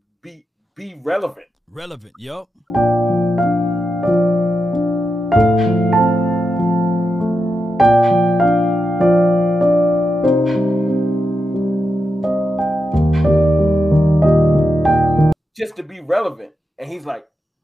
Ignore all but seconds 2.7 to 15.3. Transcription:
2.70 3.09 F3 soft
2.70 3.43 D4 soft
2.70 3.38 F5 medium
2.74 5.31 A#2 soft
2.74 4.02 D5 soft
2.74 3.37 G5 medium
3.09 4.06 F3 soft
3.38 4.07 F5 medium
3.43 4.69 D4 soft
4.03 5.31 F3 soft
4.03 5.29 D5 medium
4.08 5.32 F4 soft
4.73 5.34 D4 soft
5.32 7.76 A2 medium
5.32 5.97 F5 medium
5.36 6.55 A4 medium
5.66 6.57 F3 soft
5.93 6.52 A5 medium
5.97 7.16 C4 soft
6.59 7.76 F3 soft
7.20 7.78 A3 soft
7.80 10.20 A#2 soft
7.80 8.97 D5 medium
7.80 8.42 G5 medium
8.11 8.98 F3 soft
8.40 9.58 D4 soft
8.40 8.96 F5 medium
9.00 10.19 F3 soft
9.00 10.19 F4 soft
9.00 9.59 D5 medium
9.61 10.21 D4 soft
9.61 10.25 D5 medium
10.23 12.88 C3 soft
10.23 12.19 D#4 soft
10.23 12.19 C5 medium
10.54 11.53 G3 soft
10.87 12.18 C4 soft
11.54 12.88 G3 soft
12.24 12.91 C4 soft
12.24 12.56 D#5 soft
12.58 12.90 G5 soft
12.93 15.32 D#2 soft
13.25 13.90 D#3 soft
13.25 14.22 G4 soft
13.25 14.25 D5 medium
13.58 14.83 G3 soft
13.91 14.53 D#3 soft
14.22 14.85 A#2 soft
14.22 15.32 G4 soft
14.22 14.88 D#5 medium
14.54 15.17 D#3 soft
14.85 15.32 A#2 soft
14.85 15.32 G5 medium
15.18 15.32 D#3 soft

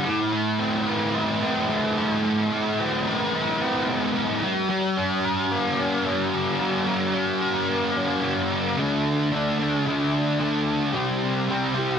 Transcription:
0.05 1.42 A2 medium
0.32 1.68 A3 medium
0.59 1.41 C4 medium
0.87 2.27 B4 medium
1.15 1.96 E4 medium
1.43 2.78 C4 medium
1.69 2.50 A3 medium
1.98 3.33 E4 medium
2.24 3.61 A2 medium
2.51 3.87 A3 medium
2.79 3.60 C4 medium
3.07 5.24 B4 medium
3.34 4.15 E4 medium
3.61 4.43 C4 medium
3.89 4.42 A3 medium
4.16 4.43 E4 medium
4.43 4.69 G3 medium
4.70 6.05 G3 medium
4.97 5.79 D4 medium
5.25 6.61 B4 medium
5.51 6.32 B3 medium
5.79 7.12 D4 medium
6.06 6.60 G3 medium
6.33 7.67 B3 medium
6.61 6.86 G3 medium
6.87 8.22 G3 medium
7.14 7.96 D4 medium
7.41 8.78 B4 medium
7.68 8.51 B3 medium
7.97 8.78 D4 medium
8.24 8.78 G3 medium
8.52 8.79 B3 medium
8.77 9.30 D3 loud
8.77 9.32 A3 medium
8.77 9.35 D4 loud
9.32 9.84 D3 medium
9.32 9.61 A3 medium
9.36 9.58 D4 medium
9.59 9.86 A3 medium
9.59 9.88 D4 medium
9.85 10.38 D3 loud
9.85 10.40 A3 loud
9.85 10.42 D4 loud
10.39 10.92 D3 medium
10.39 10.93 A3 medium
10.39 10.94 D4 medium
10.93 11.47 C3 loud
10.93 11.50 G3 loud
10.93 11.51 C4 loud
11.48 11.99 C3 medium
11.48 11.78 G3 medium
11.48 11.75 C4 medium
11.75 11.99 G3 medium
11.75 11.99 C4 medium

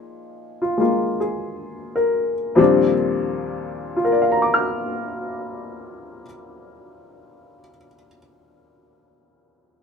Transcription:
0.00 2.54 A#2 soft
0.00 2.54 F3 soft
0.00 0.76 G#3 soft
0.00 2.61 D#4 soft
0.00 1.19 G#4 medium
0.00 1.17 D#5 medium
0.62 0.79 F4 soft
0.78 2.58 G#3 soft
0.78 2.59 A#3 soft
0.78 2.59 F4 soft
1.20 2.32 G#4 soft
1.96 2.93 A#4 soft
2.55 6.22 D#2 medium
2.55 6.23 A#2 soft
2.55 6.23 F3 medium
2.55 6.24 G3 medium
2.55 6.25 C4 medium
2.55 6.25 D4 medium
3.97 7.60 F4 soft
4.05 7.68 A#4 soft
4.12 7.75 D5 soft
4.22 7.85 F5 soft
4.32 7.95 A#5 soft
4.42 8.05 D6 soft
4.54 8.17 F6 soft

